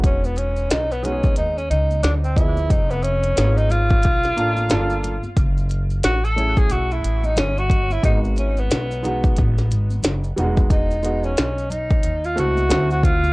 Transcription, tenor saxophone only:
X:1
M:4/4
L:1/16
Q:"Swing 16ths" 1/4=90
K:E
V:1 name="Tenor saxophone"
C B, C2 D B, C2 D C D2 =D ^B, E2 | _E _C ^C3 E =F8- F2 | z4 F A2 G F E2 D C F2 E | D2 C B,6 z6 z |
D3 C3 D3 ^E F3 F E2 |]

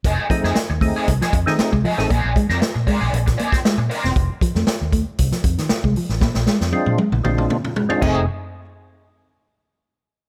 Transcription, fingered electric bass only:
X:1
M:4/4
L:1/16
Q:1/4=116
K:Bb
V:1 name="Fingered electric bass" clef=bass
F,,, z2 F,, z E,,2 z C,, z F,, z2 C,, z A,,, | B,,, B,,, z F,, z B,, z B,,, B,,,2 z3 B,, z =E,,, | F,,, z2 F,, z E,,2 z C,, z F,, z2 C,, z A,,, | B,,, B,,, z F,, z B,, z B,,, B,,,2 z4 F,,,2 |
z16 |]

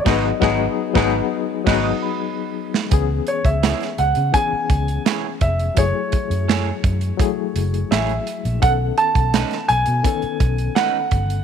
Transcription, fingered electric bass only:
X:1
M:4/4
L:1/16
Q:1/4=84
K:C#m
V:1 name="Fingered electric bass" clef=bass
G,,,2 G,,,2 z G,,,2 z2 G,,,2 z4 z | C,,2 z C,,2 z C,, C, z2 C,,2 z2 ^E,,,2 | F,,, z2 F,,3 F,,2 z2 F,,,2 A,,,2 z ^A,,, | B,,,2 z B,,,2 z B,,, B,, z2 B,,,2 z2 =G,,,2 |]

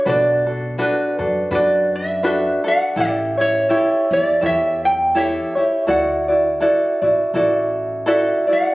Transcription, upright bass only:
X:1
M:4/4
L:1/8
Q:"Swing" 1/4=82
K:D
V:1 name="Upright bass" clef=bass
B,,,3 F,, F,,4 | A,,,3 E,, E,,4 | D,,3 A,,, A,,,4 |]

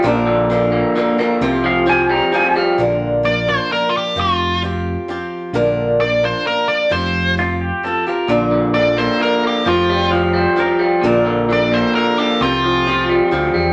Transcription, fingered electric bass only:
X:1
M:3/4
L:1/8
Q:1/4=131
K:Bblyd
V:1 name="Fingered electric bass" clef=bass
B,,,4 z2 | C,,4 z2 | B,,,4 z2 | F,,,4 z2 |
B,,,4 z2 | F,,,4 z2 | B,,,4 z2 | F,,,4 z2 |
B,,,4 z2 | C,,4 D,, E,, |]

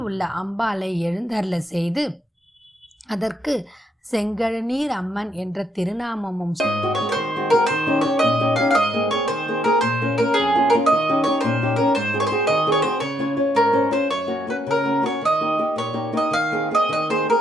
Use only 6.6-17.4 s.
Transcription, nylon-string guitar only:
X:1
M:6/8
L:1/8
Q:3/8=112
K:Db
V:1 name="Nylon-string guitar"
A,, [A,CG] [A,CG] E, [A,CG] [A,CG] | E, [DE=G] [DEG] B,, [DEG] [DEG] | A,, [B,CA] [B,CA] E, [B,CA] [B,CA] | B,, [B,DF] [B,DF] F,, [B,DF] [B,DF] |
E, [DE=G] [DEG] B,, [DEG] [DEG] | A,, [CGA] [CGA] E, [CGA] [CGA] | D, [DFd] [DFd] A,, [DFc] [DFc] | [K:F#] F,, [A,CF] [A,CF] C, [A,CF] [A,CF] |
D, [A,D=G] [A,DG] A,, [A,DG] [A,DG] | D, [A,^B,G] [A,B,G] D, [A,B,G] [A,B,G] |]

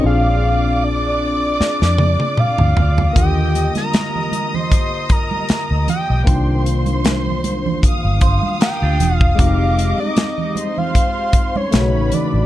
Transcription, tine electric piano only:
X:1
M:4/4
L:1/8
Q:"Swing 16ths" 1/4=77
K:Eb
V:1 name="Tine electric piano"
[CDFA]8 | [D,B,FG]8 | [E,B,DF]8 | [A,CE_G=G]6 [^C,=A,^D^F]2 |]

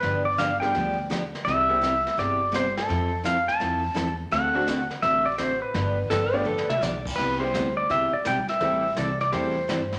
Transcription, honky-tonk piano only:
X:1
M:4/4
L:1/8
Q:"Swing" 1/4=168
K:C
V:1 name="Honky-tonk piano"
z3 [G,B,DFG] z4 | z [G,B,CEG] z6 | z8 | z [A,CD^FA] z6 |
z3 [A,B,DFG] z4 | z [G,B,CEG] z6 | [G,A,CEG] z3 [G,A,CEG] z3 |]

